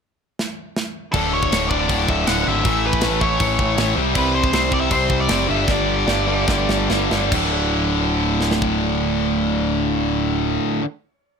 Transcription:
0.39 snare medium
0.76 snare medium
1.13 1.50 D1 medium
1.13 1.51 D2 loud
1.13 1.52 A2 loud
1.13 1.52 D3 loud
1.13 1.33 A4 medium
1.13 kick loud
1.13 crash medium
1.33 1.69 C#5 loud
1.43 kick medium
1.52 1.87 D1 medium
1.52 1.70 D2 medium
1.52 1.70 A2 medium
1.52 1.71 D3 medium
1.52 snare loud
1.52 crash medium
1.70 1.88 D2 medium
1.70 1.89 A2 medium
1.70 1.90 D3 medium
1.70 2.09 D5 loud
1.70 kick medium
1.89 2.07 D1 loud
1.89 2.26 D2 medium
1.89 2.26 A2 medium
1.89 2.27 D3 loud
1.89 kick loud
1.89 crash medium
2.08 2.26 D1 medium
2.08 2.27 E5 medium
2.08 kick medium
2.27 2.45 D1 medium
2.27 2.45 D2 medium
2.27 2.45 A2 medium
2.27 2.46 D3 medium
2.27 2.48 F#5 loud
2.27 snare loud
2.27 crash medium
2.46 2.64 G#1 medium
2.46 2.64 D2 medium
2.46 2.64 A2 medium
2.46 2.64 D3 medium
2.46 2.86 E5 loud
2.65 3.01 A1 loud
2.65 3.01 A2 loud
2.65 3.02 E3 loud
2.65 3.02 A3 medium
2.65 kick loud
2.65 crash medium
2.86 3.20 B4 medium
2.93 kick medium
3.01 3.38 A1 medium
3.01 3.20 A2 medium
3.01 3.20 E3 medium
3.01 3.21 A3 medium
3.01 snare loud
3.01 crash medium
3.21 3.39 A2 medium
3.21 3.39 E3 medium
3.21 3.39 A3 medium
3.21 3.93 C#5 loud
3.21 kick medium
3.40 3.58 A1 loud
3.40 3.76 A2 loud
3.40 3.77 E3 loud
3.40 3.77 A3 loud
3.40 kick loud
3.40 crash medium
3.59 3.77 A1 medium
3.59 kick medium
3.77 3.95 A1 medium
3.77 3.95 A2 medium
3.77 3.95 E3 medium
3.77 3.96 A3 medium
3.77 snare loud
3.77 crash medium
3.96 4.14 C2 medium
3.96 4.13 C3 medium
3.96 4.15 G3 loud
3.96 4.14 C4 loud
4.15 4.50 C2 loud
4.15 4.51 C3 medium
4.15 4.52 G3 loud
4.15 4.52 C4 loud
4.15 4.34 B4 medium
4.15 kick loud
4.15 crash medium
4.35 4.73 C5 loud
4.44 kick loud
4.52 4.88 C2 medium
4.52 4.70 C3 medium
4.52 4.71 G3 medium
4.52 4.71 C4 medium
4.52 snare loud
4.52 crash medium
4.71 4.89 C3 medium
4.71 4.89 G3 medium
4.71 4.89 C4 medium
4.71 4.80 D5 medium
4.71 kick medium
4.81 4.91 E5 medium
4.90 5.09 C2 loud
4.90 5.28 C3 medium
4.90 5.28 G3 loud
4.90 5.28 C4 loud
4.90 5.20 C5 medium
4.90 kick loud
4.90 crash medium
5.09 5.28 C2 medium
5.09 kick medium
5.20 5.47 D5 medium
5.29 5.48 F#1 medium
5.29 5.47 C3 medium
5.29 5.47 G3 loud
5.29 5.47 C4 medium
5.29 snare loud
5.29 crash medium
5.48 5.67 G1 medium
5.48 5.66 G2 medium
5.48 5.66 D3 loud
5.48 5.67 G3 loud
5.48 5.71 E5 medium
5.67 6.05 G1 loud
5.67 6.05 G2 loud
5.67 6.06 D3 loud
5.67 6.06 G3 loud
5.67 6.91 D5 medium
5.67 kick loud
5.67 snare medium
6.06 6.45 G1 loud
6.06 6.26 G2 medium
6.06 6.26 D3 medium
6.06 6.26 G3 medium
6.06 snare medium
6.27 6.47 G2 medium
6.27 6.47 D3 medium
6.27 6.48 G3 medium
6.48 6.67 G1 loud
6.48 6.88 G2 medium
6.48 6.88 D3 medium
6.48 6.88 G3 loud
6.48 kick loud
6.48 snare medium
6.68 6.88 G1 medium
6.68 snare medium
6.89 7.09 G1 medium
6.89 7.09 G2 medium
6.89 7.09 D3 medium
6.89 7.10 G3 medium
6.89 snare medium
7.11 7.31 G1 medium
7.11 7.30 G2 medium
7.11 7.31 D3 medium
7.11 7.31 G3 medium
7.11 snare medium
7.31 10.58 D1 medium
7.31 10.81 D2 medium
7.31 10.83 A2 medium
7.31 kick loud
7.31 crash medium
7.35 10.85 D3 loud
8.41 snare medium
8.51 snare medium
8.62 kick medium

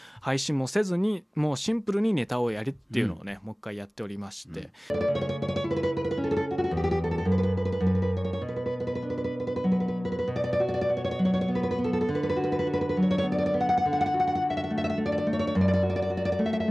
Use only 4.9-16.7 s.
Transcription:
4.90 5.03 D3 medium
4.90 5.08 A3 medium
4.94 4.99 D5 medium
5.01 5.07 D5 loud
5.08 6.67 C#3 medium
5.15 5.20 C#5 medium
5.21 5.28 C#5 loud
5.29 5.35 C#5 loud
5.42 5.47 C#5 medium
5.48 5.55 C#5 loud
5.56 5.62 C#5 loud
5.64 6.45 E4 medium
5.71 5.75 B4 medium
5.76 5.82 B4 medium
5.83 5.90 B4 loud
5.97 6.03 B4 medium
6.04 6.10 B4 medium
6.11 6.17 B4 loud
6.17 6.71 C#4 medium
6.24 6.30 A4 medium
6.31 6.35 A4 loud
6.36 6.43 A4 loud
6.50 6.57 F#4 medium
6.58 6.62 F#4 medium
6.64 6.71 F#4 medium
6.71 7.23 E2 medium
6.77 6.82 G4 medium
6.84 6.90 G4 medium
6.91 6.98 G4 loud
7.04 7.10 A4 medium
7.11 7.17 A4 medium
7.18 7.25 A4 medium
7.25 7.80 F#2 medium
7.32 7.37 B4 medium
7.38 7.42 B4 medium
7.43 7.51 B4 medium
7.58 7.64 B4 medium
7.66 7.71 B4 medium
7.73 7.80 B4 medium
7.81 8.39 F#2 medium
7.87 7.94 B4 medium
7.95 8.01 B4 medium
8.02 8.10 B4 medium
8.17 8.23 C#5 medium
8.25 8.32 C#5 medium
8.33 8.41 C#5 medium
8.41 10.25 B2 medium
8.48 8.55 B4 medium
8.56 8.65 B4 medium
8.66 8.73 B4 medium
8.80 8.86 B4 medium
8.87 8.94 B4 medium
8.95 9.03 B4 medium
9.02 9.97 D4 soft
9.10 9.16 B4 medium
9.17 9.23 B4 medium
9.24 9.34 B4 medium
9.40 9.46 B4 medium
9.47 9.55 B4 medium
9.56 9.65 B4 medium
9.64 10.28 F#3 medium
9.72 9.79 B4 medium
9.80 9.87 B4 medium
9.88 9.97 B4 medium
10.05 10.11 B4 medium
10.12 10.17 B4 medium
10.19 10.28 B4 medium
10.27 12.03 B2 medium
10.36 10.42 D5 medium
10.44 10.51 D5 loud
10.53 10.60 D5 loud
10.60 10.88 F#4 medium
10.69 10.73 D5 loud
10.74 10.80 D5 loud
10.81 10.90 D5 loud
10.89 11.78 F#4 medium
10.97 11.03 C#5 medium
11.05 11.10 C#5 medium
11.11 11.20 C#5 loud
11.19 12.07 F#3 medium
11.25 11.33 C#5 medium
11.34 11.40 C#5 medium
11.41 11.49 C#5 loud
11.48 11.77 B3 medium
11.55 11.62 B4 medium
11.63 11.70 B4 medium
11.71 11.79 B4 medium
11.79 12.08 B3 medium
11.84 11.92 A4 medium
11.93 12.00 A4 medium
12.01 12.08 A4 medium
12.09 13.80 D3 medium
12.15 12.22 B4 medium
12.23 12.28 B4 loud
12.30 12.37 B4 loud
12.36 12.66 F#4 medium
12.44 12.51 B4 medium
12.52 12.58 B4 medium
12.59 12.67 B4 medium
12.67 13.23 F#4 medium
12.74 12.80 B4 loud
12.81 12.88 B4 loud
12.89 12.96 B4 loud
12.97 13.84 F#3 medium
13.02 13.09 C#5 medium
13.11 13.17 C#5 loud
13.18 13.25 C#5 loud
13.23 13.53 B3 medium
13.32 13.37 D5 loud
13.39 13.45 D5 medium
13.46 13.54 D5 medium
13.54 13.84 B3 medium
13.61 13.68 F#5 medium
13.69 13.76 F#5 loud
13.78 13.84 F#5 loud
13.86 15.51 D3 medium
13.93 13.99 F#5 loud
14.01 14.05 F#5 loud
14.06 14.13 F#5 loud
14.14 14.40 F#4 medium
14.20 14.26 F#5 loud
14.27 14.34 F#5 loud
14.35 14.42 F#5 loud
14.41 15.26 F#4 medium
14.50 14.56 E5 loud
14.57 14.62 E5 loud
14.64 14.71 E5 loud
14.70 14.96 A3 medium
14.77 14.83 E5 loud
14.84 14.88 E5 loud
14.89 14.98 E5 loud
14.97 15.25 A3 medium
15.05 15.11 D5 loud
15.12 15.16 D5 loud
15.18 15.26 D5 loud
15.27 15.54 A3 medium
15.33 15.38 C#5 medium
15.39 15.46 C#5 loud
15.47 15.54 C#5 loud
15.55 16.70 F#2 medium
15.61 15.67 D5 loud
15.68 15.73 D5 loud
15.74 15.82 D5 loud
15.83 16.09 F#4 medium
15.90 15.95 D5 loud
15.96 16.01 D5 loud
16.03 16.10 D5 loud
16.10 16.70 F#4 medium
16.17 16.24 D5 loud
16.25 16.31 D5 loud
16.32 16.40 D5 loud
16.39 16.67 A3 medium
16.46 16.52 E5 medium
16.53 16.59 E5 loud
16.60 16.68 E5 loud

